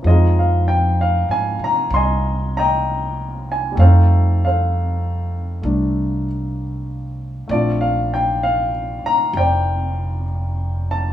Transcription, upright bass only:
X:1
M:4/4
L:1/8
Q:"Swing" 1/4=64
K:Fdor
V:1 name="Upright bass" clef=bass
F,,2- (3F,, A,, C, C,,4 | F,,4 C,,4 | B,,,3 z F,,,4 |]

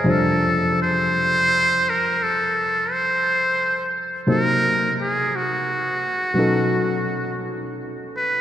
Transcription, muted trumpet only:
X:1
M:4/4
L:1/8
Q:"Swing" 1/4=57
K:Cmix
V:1 name="Muted trumpet"
A c2 B A c2 z | B _A _G4 z =B |]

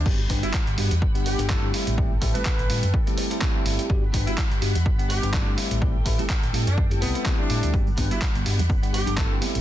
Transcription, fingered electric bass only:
X:1
M:4/4
L:1/16
Q:"Swing 16ths" 1/4=125
K:G
V:1 name="Fingered electric bass" clef=bass
G,,,2 G,,, z2 G,,, G,, E,, G,,,3 G,,,3 z A,,,- | A,,,2 A,,, z2 A,,, A,, F,, z6 G,,, z | G,,,2 G,,, z2 G,,, G,, E,, G,,,3 G,,,3 z A,,,- | A,,,2 A,,, z2 A,,, A,, F,,3 C,, z3 A,, D,, |
G,,,2 G,,, z2 G,,, G,, E,, G,,,3 G,,,3 z A,,, |]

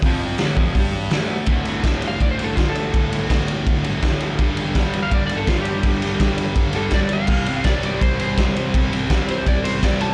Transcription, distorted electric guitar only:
X:1
M:4/4
L:1/8
Q:1/4=165
K:G
V:1 name="Distorted electric guitar" clef=bass
[=F,,=F,]2 [D,,D,] [F,,F,] [G,,G,]2 [D,,D,]2 | [D,,A,,D,] [A,,D,] [D,,A,,D,]3 [A,,D,] [D,,A,,D,] [A,,D,] | [D,,A,,D,] [A,,D,] [D,,A,,D,]3 [A,,D,] [D,,A,,D,] [A,,D,] | [G,,D,G,] [D,G,] [G,,D,G,]3 [D,G,] [G,,D,G,] [D,G,] |
[G,,D,G,] [D,G,] [G,,D,G,]3 [D,G,] [G,,D,G,] [D,G,] | [C,G,C] [G,C] [C,G,C]3 [G,C] [C,G,C] [G,C] | [C,G,C] [G,C] [C,G,C]3 [G,C] [C,G,C] [G,C] |]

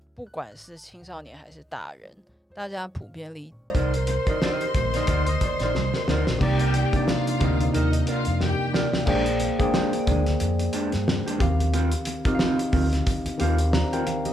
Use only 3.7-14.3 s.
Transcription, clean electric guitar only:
X:1
M:4/4
L:1/16
Q:"Swing 16ths" 1/4=90
K:Cm
V:1 name="Clean electric guitar"
[EBd] z2 [EBd] [EBe] z2 [EBd] [EBd] z2 [EBd] z2 [EBd] z | z [EBd] z4 [EBd] z [EBe] z [EBd] z3 [EBd] z | [A,DG] z2 [A,DA] [A,DG] z [A,DA] z3 [A,DG] z2 [A,DG] z2 | [CFG] z2 [CFB] [CFG] z [CFB] z3 [CFG] z2 [CFG] z2 |]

